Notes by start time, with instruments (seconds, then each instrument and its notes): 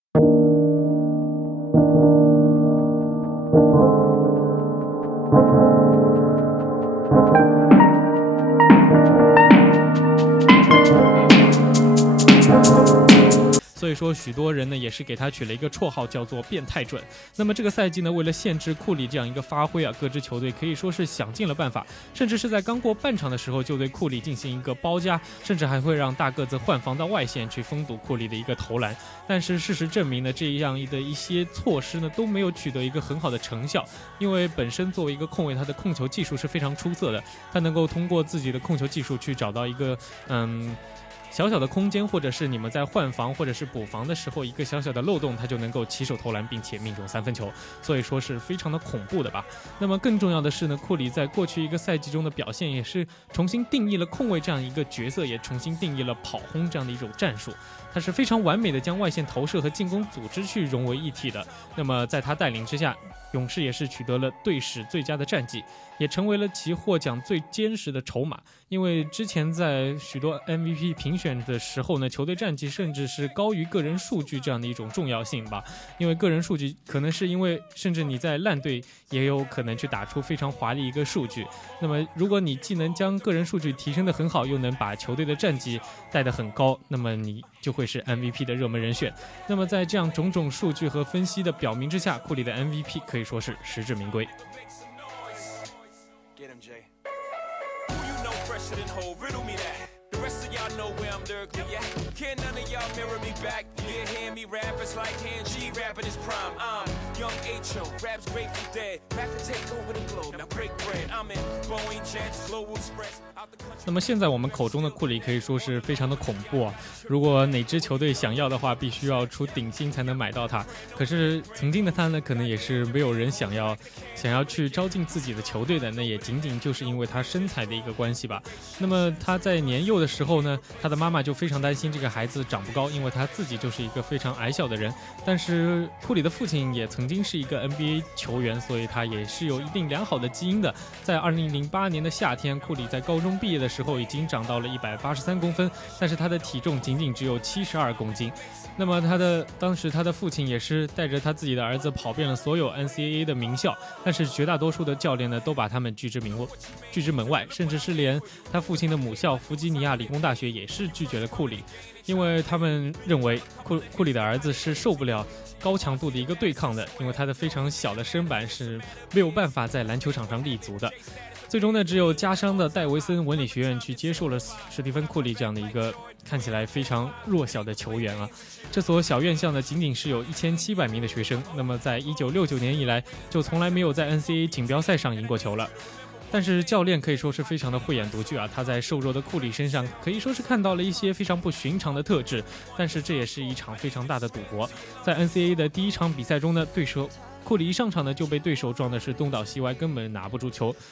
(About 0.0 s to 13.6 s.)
0.15 felt piano D#3 A#3, ambient pad D#3 C4 A#4
0.23 felt piano D4
0.55 shaker
0.77 shaker
0.99 shaker
1.21 shaker
1.44 shaker
1.66 shaker
1.74 felt piano D#3 A#3 D4
1.89 shaker
1.94 felt piano D#3
1.98 felt piano A#3 D4
2.34 shaker
2.56 shaker
2.78 shaker
3.01 shaker
3.23 shaker
3.46 shaker
3.53 felt piano D#3 A#3 D4
3.68 shaker
3.73 felt piano D3 G#3, ambient pad D3 A#3 G#4
3.81 felt piano C4
4.13 shaker
4.36 shaker
4.58 shaker
4.81 shaker
5.03 shaker
5.25 shaker
5.32 felt piano D3 G#3 C4
5.48 shaker
5.52 felt piano D3
5.56 felt piano G#3
5.60 felt piano C4
5.93 shaker
6.15 shaker
6.38 shaker
6.60 shaker
6.82 shaker
7.05 shaker
7.11 felt piano D3 G#3
7.15 felt piano C4
7.26 shaker
7.32 felt piano D#3 A#3, synth pluck G5
7.36 ambient pad D#3 C4 A#4, felt piano D4
7.71 snare, shaker
7.80 synth pluck A#5
7.94 shaker
8.16 shaker
8.38 shaker
8.60 synth pluck A#5, shaker
8.70 snare
8.83 shaker
8.90 felt piano D#3 A#3
8.94 felt piano D4
9.05 shaker
9.11 felt piano D#3
9.15 felt piano A#3
9.19 felt piano D4
9.37 synth pluck A#5
9.51 snare, shaker
9.73 shaker
9.96 shaker
10.18 shaker
10.41 shaker
10.49 synth pluck C6, snare
10.63 shaker
10.70 felt piano D#3 A#3 D4, synth pluck C6
10.85 shaker
10.90 felt piano D3, ambient pad D3 A#3 G#4
10.94 felt piano G#3 C4
11.30 snare, shaker
11.53 shaker
11.75 shaker
11.97 shaker
12.19 shaker
12.28 snare
12.42 shaker
12.48 felt piano D3 G#3 C4
12.64 shaker
12.68 felt piano D3
12.73 felt piano G#3 C4
12.86 shaker
13.09 snare, shaker
13.31 shaker
13.53 shaker